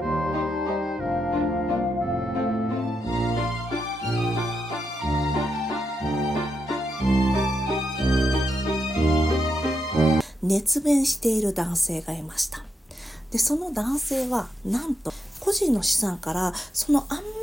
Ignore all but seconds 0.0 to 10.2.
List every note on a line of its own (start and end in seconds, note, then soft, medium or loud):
0.01 0.28 D#2 medium
0.01 0.98 G3 medium
0.01 1.02 D#4 soft
0.01 1.01 C5 soft
0.01 0.50 C6 medium
0.33 0.46 G3 soft
0.33 0.46 D#4 soft
0.33 0.42 D#4 soft
0.33 0.41 G4 soft
0.33 0.42 C5 soft
0.51 0.67 A5 medium
0.65 0.80 G3 soft
0.65 0.76 D#4 soft
0.65 0.80 D#4 soft
0.65 0.73 G4 soft
0.65 0.76 C5 soft
0.65 1.00 G5 medium
0.99 1.27 F1 soft
0.99 1.27 F2 medium
0.99 2.84 F3 soft
0.99 1.74 D4 soft
0.99 1.74 A#4 soft
0.99 2.85 F5 medium
1.32 1.66 D2 medium
1.32 1.47 A#3 soft
1.32 1.41 D4 soft
1.32 1.47 D4 soft
1.32 1.40 F4 soft
1.32 1.41 A#4 soft
1.67 2.02 C2 medium
1.67 1.82 A#3 soft
1.67 1.77 D4 soft
1.67 1.82 D4 soft
1.67 1.75 F4 soft
1.67 1.78 A#4 soft
2.01 2.29 F1 soft
2.01 3.04 A2 medium
2.01 2.84 C4 soft
2.01 2.83 A4 soft
2.34 2.47 A3 soft
2.34 2.47 C4 soft
2.34 2.43 C4 soft
2.34 2.42 F4 soft
2.34 2.43 A4 soft
2.70 2.84 A3 soft
2.70 2.79 C4 soft
2.70 2.83 C4 soft
2.70 2.78 F4 soft
2.70 2.78 A4 soft
2.70 3.01 A5 medium
3.03 3.31 A#1 medium
3.03 3.31 A#2 medium
3.03 3.67 F5 medium
3.03 3.36 A#5 medium
3.35 3.45 D4 medium
3.35 3.45 F4 medium
3.35 3.69 C6 medium
3.69 3.79 D4 medium
3.69 3.79 F4 medium
3.69 4.70 G5 medium
3.69 4.02 D6 medium
4.01 4.30 A#1 medium
4.01 4.31 A#2 medium
4.01 4.18 F6 medium
4.18 4.35 D#6 medium
4.35 4.44 D4 soft
4.35 4.44 F4 medium
4.35 4.53 D6 medium
4.53 4.70 D#6 medium
4.69 4.78 D4 medium
4.69 4.78 F4 soft
4.69 5.35 F5 medium
4.69 5.02 D6 medium
5.02 5.29 D2 medium
5.02 5.52 A#5 medium
5.35 5.43 D4 medium
5.35 5.43 F4 medium
5.35 5.70 G5 medium
5.53 5.70 A5 medium
5.69 5.78 D4 medium
5.69 5.78 F4 medium
5.69 6.02 F5 medium
5.69 6.51 A#5 medium
6.01 6.28 D2 medium
6.01 6.67 G5 medium
6.34 6.43 D4 medium
6.34 6.42 F4 medium
6.68 6.77 D4 medium
6.68 6.77 F4 medium
6.68 7.00 F5 medium
6.68 6.75 A#5 medium
6.86 7.01 D6 medium
7.00 7.27 C2 medium
7.00 7.28 C2 medium
7.00 7.66 A5 medium
7.00 7.33 C6 medium
7.33 7.42 D#4 medium
7.33 7.42 G4 medium
7.33 7.66 D6 medium
7.67 7.76 D#4 medium
7.67 7.77 G4 medium
7.67 7.99 G5 medium
7.67 7.98 D#6 loud
7.98 8.25 C2 medium
7.98 8.26 C2 medium
7.98 8.29 D#5 medium
7.98 8.48 G6 loud
8.30 8.40 D#4 medium
8.30 8.40 G4 medium
8.30 8.95 D#5 medium
8.49 8.65 F6 medium
8.66 8.74 D#4 medium
8.66 8.74 G4 medium
8.66 8.96 D#6 medium
8.95 9.23 D#2 medium
8.95 9.28 F5 medium
8.95 9.47 C6 loud
9.29 9.37 C4 medium
9.29 9.37 G4 medium
9.29 9.93 D#5 medium
9.47 9.63 A#5 medium
9.63 9.71 C4 medium
9.63 9.71 G4 medium
9.63 10.21 C6 loud
9.93 10.20 D#2 medium
9.93 10.21 G5 medium